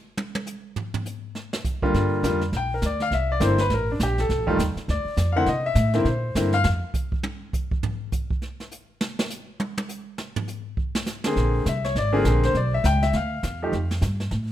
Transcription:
0.17 high tom
0.35 high tom
0.46 hi-hat pedal
0.76 floor tom
0.94 floor tom
1.06 hi-hat pedal
1.35 snare
1.53 snare
1.65 kick, hi-hat pedal
1.82 grand piano D3 G3 A#3 F4, kick
1.94 upright bass G2, brush sweep, snare
2.23 upright bass F2, grand piano D3 G3 A#3 F4, kick, snare, hi-hat pedal
2.41 snare
2.52 upright bass A#1, brush sweep, kick, snare
2.57 grand piano G5
2.74 grand piano A#4
2.82 upright bass D2, kick, snare, hi-hat pedal
2.86 grand piano D5
3.00 grand piano F5, snare
3.11 upright bass C2, grand piano E5, brush sweep, kick, snare
3.32 grand piano D5
3.40 upright bass G1, grand piano D3 A#3 C4 E4, kick, snare, hi-hat pedal
3.44 grand piano C5
3.58 grand piano B4, snare
3.70 upright bass A1, brush sweep, kick, snare
3.74 grand piano A#4
3.92 grand piano D4
4.00 upright bass A#1, grand piano G4, kick, snare, hi-hat pedal
4.18 grand piano A4, snare
4.29 upright bass C2, brush sweep, kick, snare
4.38 upright bass A1
4.47 upright bass F1, grand piano D#3 G3 A3 F4, kick
4.59 upright bass D#2, kick, snare, hi-hat pedal
4.76 muted upright bass stroke, snare
4.88 upright bass D2, grand piano D5, brush sweep, kick, snare
5.05 muted upright bass stroke
5.17 upright bass F2, kick, snare, hi-hat pedal
5.32 grand piano D3 F5
5.36 grand piano A#3 C4 E4 F#5
5.46 upright bass C3, grand piano D#5, brush sweep, kick, snare
5.66 grand piano E5
5.75 upright bass A2, kick, snare, hi-hat pedal
5.94 grand piano D3 A#3 C4 E4, snare
6.05 upright bass A#2, grand piano C5, brush sweep, kick, snare
6.35 upright bass G2, grand piano D3 A#3 C4 E4, kick, snare, hi-hat pedal
6.53 grand piano F5, snare
6.64 upright bass F2, snare
6.94 kick, hi-hat pedal
7.12 kick
7.23 high tom
7.53 kick, hi-hat pedal
7.71 kick
7.83 floor tom
8.12 kick, hi-hat pedal
8.30 kick
8.42 snare
8.60 snare
8.72 hi-hat pedal
9.01 snare
9.19 snare
9.30 hi-hat pedal
9.60 high tom
9.78 high tom
9.89 hi-hat pedal
10.18 snare
10.36 floor tom
10.48 hi-hat pedal
10.77 kick
10.95 snare
11.06 snare, hi-hat pedal
11.24 grand piano D3 A#3 C4 G#4, snare
11.36 upright bass A#1, brush sweep, kick, snare
11.66 upright bass C2, grand piano E5, kick, snare, hi-hat pedal
11.84 grand piano C#5, snare
11.95 upright bass G#1, grand piano D5, brush sweep, kick, snare
12.13 grand piano D3 A#3 C4 F4 G#4
12.25 upright bass A#1, grand piano G#4, kick, snare, hi-hat pedal
12.43 grand piano C5, snare
12.54 upright bass B1, grand piano D5, brush sweep, kick, snare
12.74 grand piano E5
12.84 upright bass C#2, grand piano G5, kick, snare, hi-hat pedal
13.03 grand piano E5, snare
13.13 upright bass D2, grand piano F5, brush sweep, kick, snare
13.43 upright bass E2, kick, snare, hi-hat pedal
13.62 grand piano F3 A3 D#4 G4
13.72 upright bass F2, brush sweep, kick, snare
13.91 snare
14.01 upright bass G2, kick, snare, hi-hat pedal
14.20 snare
14.31 upright bass A2, brush sweep, kick, snare

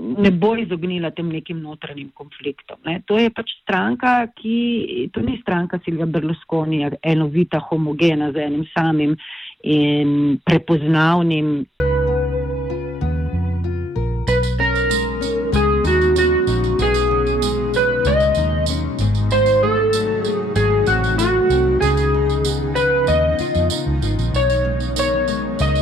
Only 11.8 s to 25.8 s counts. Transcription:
Already playing: fingered electric bass C#2, nylon-string guitar C#3 D#3 A#3 C#4, electric slide guitar B4
12.07 nylon-string guitar B3
12.70 nylon-string guitar F4
13.01 fingered electric bass D#2, nylon-string guitar B3
13.33 fingered electric bass F2
13.64 nylon-string guitar F4
13.96 fingered electric bass A#1, nylon-string guitar A#4
14.27 fingered electric bass B1, ambient pad C#3 D#3 F#3 B3 D#4, electric slide guitar B4, tambourine
14.43 tambourine
14.59 nylon-string guitar C#4, electric slide guitar A#4
14.75 tambourine
14.90 nylon-string guitar G#3, tambourine
15.21 nylon-string guitar C#4, tambourine
15.52 fingered electric bass C#2, nylon-string guitar G#3, electric slide guitar G#4, tambourine
15.84 fingered electric bass D#2, nylon-string guitar D#4, electric slide guitar F#4, tambourine
16.01 tambourine
16.15 nylon-string guitar C#4, electric slide guitar F#4, tambourine
16.47 fingered electric bass A#1, nylon-string guitar D#4, tambourine
16.64 tambourine
16.79 fingered electric bass B1, nylon-string guitar B2, electric slide guitar G#4, tambourine
16.94 tambourine
17.11 nylon-string guitar C#4
17.27 tambourine
17.42 nylon-string guitar G#3, tambourine
17.74 nylon-string guitar C#4, electric slide guitar B4, tambourine
18.05 fingered electric bass C#2, nylon-string guitar G#3, electric slide guitar D#5, tambourine
18.20 tambourine
18.35 fingered electric bass D#2, nylon-string guitar D#4, tambourine
18.66 nylon-string guitar C#4, tambourine
18.99 fingered electric bass G#1, nylon-string guitar G#2, ambient pad C3 A3, tambourine
19.15 tambourine
19.31 nylon-string guitar G#2, electric slide guitar C5, tambourine
19.46 tambourine
19.63 nylon-string guitar A3, electric slide guitar A4
19.93 nylon-string guitar F#3, tambourine
20.24 nylon-string guitar A3, electric slide guitar G#4, tambourine
20.56 fingered electric bass G#1, nylon-string guitar F#3, electric slide guitar G#4, tambourine
20.86 fingered electric bass A1, nylon-string guitar C4, electric slide guitar F#4, tambourine
21.04 tambourine
21.18 nylon-string guitar A3, electric slide guitar F#4, tambourine
21.50 fingered electric bass C2, nylon-string guitar C4, tambourine
21.80 fingered electric bass C#2, nylon-string guitar C#3, ambient pad C#3 F3 B3, electric slide guitar G#4, tambourine
21.97 tambourine
22.14 nylon-string guitar D#4
22.29 tambourine
22.45 nylon-string guitar B3, tambourine
22.75 nylon-string guitar D#4, electric slide guitar B4, tambourine
23.07 fingered electric bass D#2, nylon-string guitar B3, electric slide guitar D#5, tambourine
23.39 nylon-string guitar F4, muted fingered electric bass stroke, tambourine
23.55 fingered electric bass F2, tambourine
23.70 nylon-string guitar D#4, tambourine
23.86 fingered electric bass C#2
24.02 fingered electric bass G#1, nylon-string guitar F4, tambourine
24.18 fingered electric bass A#1, tambourine
24.33 fingered electric bass B1, ambient pad F#3, electric slide guitar C#5, tambourine
24.50 tambourine
24.65 nylon-string guitar G#3
24.80 tambourine
24.96 nylon-string guitar D#3, electric slide guitar C#5, tambourine
25.28 nylon-string guitar G#3, tambourine
25.59 fingered electric bass C#2, nylon-string guitar D#3, electric slide guitar D#5, tambourine
25.75 tambourine

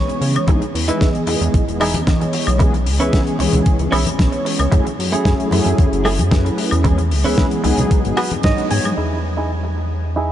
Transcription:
Already playing: analog polysynth E3 G#3 B3 C#4 C#5, clean electric guitar C#5
0.08 muted clean electric guitar stroke, closed hi-hat
0.21 analog synth bass C#3, muted clean electric guitar stroke, open hi-hat
0.35 muted clean electric guitar stroke, closed hi-hat, high woodblock
0.47 analog synth bass E2, analog polysynth E3 G#3 B3 D#4 G#4, muted clean electric guitar stroke, kick, closed hi-hat, high conga
0.62 muted clean electric guitar stroke, closed hi-hat
0.75 analog synth bass E2, open hi-hat
0.88 analog polysynth E3 G#3 B3 G#4 D#5, clean electric guitar D#4 E4 B4, closed hi-hat
1.01 analog synth bass E2, kick, snare, closed hi-hat
1.15 closed hi-hat
1.27 analog synth bass E2, analog polysynth E3 G#3 B3 G#4 D#5, muted clean electric guitar stroke, open hi-hat, high conga
1.41 analog synth bass E2, muted clean electric guitar stroke, closed hi-hat
1.54 analog synth bass B1, kick, closed hi-hat
1.68 analog synth bass E1, analog polysynth E3 G#3 B3 D#4 G#4, closed hi-hat
1.81 clean electric guitar D#4 E4 G#4, open hi-hat, high woodblock
1.94 analog synth bass E2, closed hi-hat, high conga
2.07 analog polysynth E3 G#3 B3 C#5 D#5, muted clean electric guitar stroke, kick, snare, closed hi-hat
2.21 muted clean electric guitar stroke, closed hi-hat
2.33 muted clean electric guitar stroke, open hi-hat
2.47 analog synth bass B1, muted clean electric guitar stroke, closed hi-hat, high woodblock
2.59 analog polysynth E3 G#3 B3 C#4 G#4, muted clean electric guitar stroke, kick, closed hi-hat, high conga
2.73 muted clean electric guitar stroke, closed hi-hat
2.86 analog synth bass C#2, open hi-hat
2.99 analog synth bass C#2, analog polysynth E3 G#3 B3 C#4 G#4, clean electric guitar C#4 E4 B4, closed hi-hat
3.13 analog synth bass C#2, kick, snare, closed hi-hat
3.27 closed hi-hat
3.39 analog synth bass C#2, analog polysynth E3 G#3 B3 C#4 G#4, muted clean electric guitar stroke, open hi-hat, high conga
3.52 analog synth bass C#2, muted clean electric guitar stroke, closed hi-hat, low conga
3.66 kick, closed hi-hat
3.79 analog synth bass C#2, analog polysynth E3 G#3 B3 C#4 G#4, closed hi-hat
3.92 analog synth bass B1, clean electric guitar C#4 E4 B4, open hi-hat, high woodblock
4.07 analog synth bass B1, closed hi-hat, high conga
4.19 analog synth bass B1, analog polysynth E3 G#3 B3 C#4 C#5, muted clean electric guitar stroke, kick, snare, closed hi-hat
4.32 muted clean electric guitar stroke, closed hi-hat
4.45 muted clean electric guitar stroke, open hi-hat
4.59 analog synth bass C#2, muted clean electric guitar stroke, closed hi-hat, high woodblock
4.72 analog synth bass F#2, analog polysynth F#3 A3 C#4 E4 G#4, muted clean electric guitar stroke, kick, closed hi-hat, high conga
4.85 muted clean electric guitar stroke, closed hi-hat
4.99 analog synth bass F#2, open hi-hat
5.12 analog polysynth F#3 A3 C#4 E4 G#4, clean electric guitar A3 E4 G#4, closed hi-hat
5.25 analog synth bass F#2, kick, snare, closed hi-hat
5.40 closed hi-hat
5.51 analog synth bass F#2, analog polysynth F#3 A3 C#4 E4 G#4, muted clean electric guitar stroke, open hi-hat, high conga
5.65 analog synth bass F#2, muted clean electric guitar stroke, closed hi-hat
5.78 analog synth bass E2, kick, closed hi-hat
5.92 analog synth bass F#1, analog polysynth F#3 A3 C#4 E4 G#4, closed hi-hat
6.05 clean electric guitar A3 E4 G#4, open hi-hat, high woodblock
6.19 analog synth bass F#2, closed hi-hat, high conga
6.31 analog polysynth F#3 A3 C#4 E4 B4, muted clean electric guitar stroke, kick, snare, closed hi-hat
6.45 muted clean electric guitar stroke, closed hi-hat
6.58 muted clean electric guitar stroke, open hi-hat
6.71 analog synth bass E2, muted clean electric guitar stroke, closed hi-hat, high woodblock
6.84 analog polysynth E3 G#3 B3 C#4 G#4, muted clean electric guitar stroke, kick, closed hi-hat, high conga
6.98 muted clean electric guitar stroke, closed hi-hat
7.11 analog synth bass C#2, open hi-hat
7.24 analog synth bass C#2, analog polysynth E3 G#3 B3 C#4 G#4, clean electric guitar C#4 E4 B4, open hi-hat
7.38 analog synth bass C#2, kick, snare, closed hi-hat
7.51 closed hi-hat
7.64 analog synth bass C#2, analog polysynth F#3 G#3 B3 D#4 G#4, muted clean electric guitar stroke, open hi-hat, high conga
7.77 analog synth bass C#2, muted clean electric guitar stroke, closed hi-hat, low conga
7.91 kick, closed hi-hat
8.04 analog synth bass G#1, analog polysynth F#3 G#3 B3 D#4 G#4, closed hi-hat
8.17 clean electric guitar F#4 G#4 B4, open hi-hat, high woodblock
8.31 analog synth bass G#2, closed hi-hat, high conga
8.43 analog synth bass G#2, analog polysynth F#3 G#3 B3 D#4 C#5, clean electric guitar D#5, muted clean electric guitar stroke, kick, snare, closed hi-hat
8.57 muted clean electric guitar stroke, closed hi-hat
8.70 analog synth bass G#2, clean electric guitar G#5, muted clean electric guitar stroke, open hi-hat
8.84 analog synth bass G#2, muted clean electric guitar stroke, closed hi-hat, high woodblock
8.97 analog synth bass E2, analog polysynth E3 G#3 B3 G#4 D#5, clean electric guitar D#4 E4 G#4
9.37 clean electric guitar D#4 E4 G#4
9.63 muted clean electric guitar stroke
9.77 muted clean electric guitar stroke
10.16 clean electric guitar D#4 E4 G#4

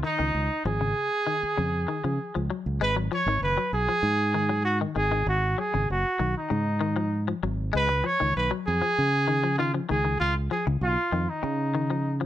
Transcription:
0.03 clean electric guitar D#3, trumpet D#4
0.19 fingered electric bass C#2, clean electric guitar D#3
0.35 fingered electric bass C#2
0.65 fingered electric bass G#1, clean electric guitar F3, trumpet G#4
0.81 clean electric guitar C#3
1.27 clean electric guitar D#3
1.43 muted fingered electric bass stroke
1.58 fingered electric bass F2, clean electric guitar C#3
1.88 clean electric guitar D#3
2.04 fingered electric bass C#3, clean electric guitar F3
2.35 fingered electric bass C#2, clean electric guitar F3
2.50 clean electric guitar F#3
2.66 fingered electric bass C#2
2.81 fingered electric bass G#1, clean electric guitar G#3, trumpet B4
2.96 clean electric guitar F#3
3.12 clean electric guitar F3, trumpet C#5
3.26 fingered electric bass G#1, clean electric guitar D#3
3.42 fingered electric bass F#1, trumpet B4
3.58 clean electric guitar F#3
3.73 fingered electric bass B1, trumpet G#4
3.89 clean electric guitar F3
4.03 fingered electric bass G#2
4.34 clean electric guitar D#3
4.49 clean electric guitar F#3
4.65 trumpet F#4
4.81 clean electric guitar D#3
4.96 fingered electric bass G#1, clean electric guitar D#3, trumpet G#4
5.12 clean electric guitar D#3
5.27 fingered electric bass G#1, trumpet F#4
5.58 clean electric guitar F#3, trumpet G#4
5.74 fingered electric bass G#1, clean electric guitar C#3
5.90 fingered electric bass F#1, trumpet F#4
6.19 fingered electric bass B1, clean electric guitar D#3
6.37 trumpet D#4
6.50 fingered electric bass G#2, clean electric guitar C#3
6.81 clean electric guitar D#3
6.96 clean electric guitar F3
7.28 clean electric guitar F3
7.43 fingered electric bass G#1, clean electric guitar F#3
7.73 fingered electric bass C#2, clean electric guitar G#3, trumpet B4
7.89 muted clean electric guitar stroke
8.04 clean electric guitar F3, trumpet C#5
8.20 fingered electric bass C#2, clean electric guitar D#3
8.37 fingered electric bass B1, trumpet B4
8.51 clean electric guitar F#3
8.67 fingered electric bass F2, trumpet G#4
8.82 clean electric guitar F3
8.99 fingered electric bass C#3
9.28 clean electric guitar D#3
9.44 clean electric guitar F3
9.58 clean electric guitar D#3, trumpet F4
9.74 clean electric guitar F3
9.89 fingered electric bass C#2, clean electric guitar D#3, trumpet G#4
10.05 clean electric guitar D#3
10.20 fingered electric bass C#2, trumpet F4
10.51 clean electric guitar F3, trumpet G#4
10.67 fingered electric bass C#2, clean electric guitar C#3
10.81 fingered electric bass B1, trumpet F4
11.12 fingered electric bass F2, clean electric guitar D#3
11.29 trumpet D#4
11.43 clean electric guitar C#3, fingered electric bass C#3
11.75 clean electric guitar D#3
11.90 clean electric guitar F3
12.21 clean electric guitar F3

